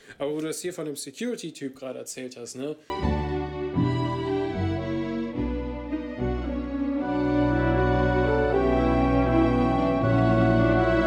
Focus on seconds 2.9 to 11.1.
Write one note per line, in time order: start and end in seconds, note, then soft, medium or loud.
2.90 3.01 D4 soft
2.90 3.01 F#4 medium
2.90 3.02 G4 medium
2.90 3.02 B5 medium
3.02 3.65 D2 medium
3.02 3.26 D4 medium
3.02 3.26 F#4 medium
3.02 3.77 F#4 medium
3.02 3.27 A5 medium
3.27 3.50 D4 medium
3.27 3.50 F#4 soft
3.51 3.75 D4 soft
3.51 3.76 F#4 medium
3.76 4.42 E1 medium
3.76 4.42 E2 medium
3.76 4.01 D4 medium
3.76 5.33 E4 medium
3.76 4.01 G4 medium
3.76 4.24 B5 medium
4.02 4.27 D4 soft
4.02 4.27 G4 soft
4.27 4.53 D4 soft
4.27 4.53 G4 medium
4.27 4.53 G5 medium
4.54 5.24 F#1 medium
4.54 5.24 F#2 medium
4.54 4.80 A#3 soft
4.54 4.80 E4 soft
4.54 4.80 F#5 medium
4.81 5.07 A#3 soft
4.81 5.07 E4 soft
4.81 5.35 C#5 medium
5.08 5.35 A#3 soft
5.08 5.35 E4 soft
5.36 6.07 B1 medium
5.36 6.07 B2 soft
5.36 5.63 B3 soft
5.36 6.58 D4 soft
5.36 5.63 D4 soft
5.36 5.90 B4 soft
5.64 5.90 B3 soft
5.64 5.90 D4 soft
5.91 6.18 B3 soft
5.91 6.18 D4 soft
5.91 6.00 D#4 medium
5.91 6.17 D#5 soft
6.19 6.90 B1 medium
6.19 6.90 B2 soft
6.19 6.46 B3 soft
6.19 6.45 D4 soft
6.19 6.46 F#4 medium
6.19 6.47 F#5 medium
6.47 6.74 B3 soft
6.47 7.01 C#4 medium
6.47 6.74 D4 soft
6.47 7.01 C#5 soft
6.75 7.01 B3 soft
6.75 7.00 D4 soft
7.00 8.49 B1 medium
7.00 8.49 B2 soft
7.00 7.74 F#3 medium
7.00 8.55 F#3 soft
7.00 7.52 D4 medium
7.00 7.74 D4 medium
7.00 7.74 D5 soft
7.00 7.53 D5 soft
7.00 8.50 D5 medium
7.00 8.49 F#5 medium
7.00 7.74 F#5 soft
7.00 8.49 B5 soft
7.53 7.77 E4 medium
7.53 7.78 E5 soft
7.77 8.52 F#3 soft
7.77 8.51 D4 soft
7.77 8.28 F#4 medium
7.77 8.51 D5 soft
7.77 8.52 F#5 soft
7.77 8.27 F#5 medium
8.27 8.53 A4 medium
8.27 8.35 A5 medium
8.52 10.00 B1 soft
8.52 10.01 B2 medium
8.52 10.02 E3 soft
8.52 9.27 E3 medium
8.52 9.28 C#4 medium
8.52 8.78 G4 medium
8.52 9.27 E5 soft
8.52 11.07 E5 medium
8.52 10.00 G5 medium
8.52 9.27 G5 medium
8.52 8.78 G5 soft
8.52 11.07 C#6 medium
8.78 9.03 E4 medium
8.78 9.03 E5 medium
9.02 9.27 C#4 medium
9.02 9.28 C#5 medium
9.27 10.03 E3 medium
9.27 10.03 C#4 soft
9.27 9.53 E4 medium
9.27 9.53 E5 medium
9.27 10.01 E5 medium
9.27 10.02 G5 medium
9.51 9.78 B3 medium
9.51 9.77 B4 medium
9.78 9.86 D4 medium
9.78 9.86 D5 medium
10.02 11.07 A#1 medium
10.02 10.74 A#2 medium
10.02 11.07 A#2 medium
10.02 11.07 F#3 medium
10.02 10.77 F#3 medium
10.02 10.52 C#4 medium
10.02 10.78 E4 medium
10.02 10.52 C#5 medium
10.02 10.76 E5 medium
10.02 10.76 F#5 medium
10.02 11.07 F#5 medium
10.52 10.78 D4 medium
10.52 10.77 D5 medium
10.77 11.07 F#3 medium
10.77 11.07 E4 medium
10.77 11.07 E5 medium
10.77 11.07 F#5 medium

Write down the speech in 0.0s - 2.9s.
Aber wo du das hier von dem Security-Typ gerade erzählt hast, ne?